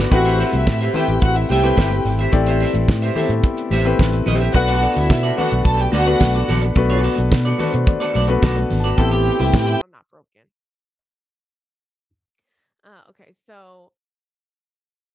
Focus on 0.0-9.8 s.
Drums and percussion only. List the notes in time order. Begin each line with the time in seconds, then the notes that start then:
0.12 kick, closed hi-hat, shaker
0.25 closed hi-hat, shaker
0.39 open hi-hat, muted conga, shaker
0.52 closed hi-hat, high conga, shaker
0.67 kick, snare, closed hi-hat, shaker
0.81 closed hi-hat, shaker
0.94 open hi-hat, low conga
1.08 closed hi-hat, shaker
1.22 kick, closed hi-hat, muted conga, shaker
1.36 closed hi-hat, shaker
1.49 open hi-hat, muted conga, high conga
1.63 closed hi-hat, shaker
1.76 kick, snare, closed hi-hat, high conga, shaker
1.91 closed hi-hat, high conga, shaker
2.05 open hi-hat, low conga
2.19 closed hi-hat, shaker
2.33 kick, closed hi-hat, muted conga, shaker
2.46 closed hi-hat, shaker
2.60 open hi-hat, shaker
2.73 closed hi-hat, high conga, shaker
2.88 kick, snare, closed hi-hat, muted conga, shaker
3.02 closed hi-hat, shaker
3.15 open hi-hat, low conga
3.30 closed hi-hat, shaker
3.43 kick, closed hi-hat, shaker
3.57 closed hi-hat, shaker
3.70 open hi-hat, muted conga, high conga
3.85 closed hi-hat, shaker
3.97 kick, snare, closed hi-hat, high conga, shaker
4.13 closed hi-hat, high conga, shaker
4.27 open hi-hat, muted conga, low conga
4.40 closed hi-hat, shaker
4.54 kick, closed hi-hat, muted conga, shaker
4.68 closed hi-hat, shaker
4.82 open hi-hat, muted conga, shaker
4.96 closed hi-hat, high conga, shaker
5.09 kick, snare, closed hi-hat, shaker
5.23 closed hi-hat, shaker
5.38 open hi-hat, low conga
5.51 closed hi-hat, shaker
5.65 kick, closed hi-hat, muted conga, shaker
5.78 closed hi-hat, shaker
5.93 open hi-hat, muted conga, high conga
6.06 closed hi-hat, shaker
6.19 kick, snare, closed hi-hat, muted conga, high conga, shaker
6.35 closed hi-hat, high conga, shaker
6.48 open hi-hat, muted conga, low conga
6.62 closed hi-hat, shaker
6.75 kick, closed hi-hat, shaker
6.89 closed hi-hat, shaker
7.03 open hi-hat, muted conga, shaker
7.16 closed hi-hat, high conga, shaker
7.31 kick, snare, closed hi-hat, muted conga, shaker
7.45 closed hi-hat, shaker
7.59 open hi-hat, muted conga, low conga
7.73 closed hi-hat, shaker
7.86 kick, closed hi-hat, muted conga, high conga, low conga, shaker
8.00 closed hi-hat, shaker
8.15 open hi-hat, high conga
8.28 closed hi-hat, shaker
8.42 kick, snare, closed hi-hat, high conga, shaker
8.56 closed hi-hat, high conga, shaker
8.70 open hi-hat, muted conga, low conga
8.84 closed hi-hat, shaker
8.98 kick, closed hi-hat, muted conga, shaker
9.12 closed hi-hat, shaker
9.26 open hi-hat
9.39 closed hi-hat, high conga, shaker
9.53 kick, snare, closed hi-hat, shaker
9.67 closed hi-hat, shaker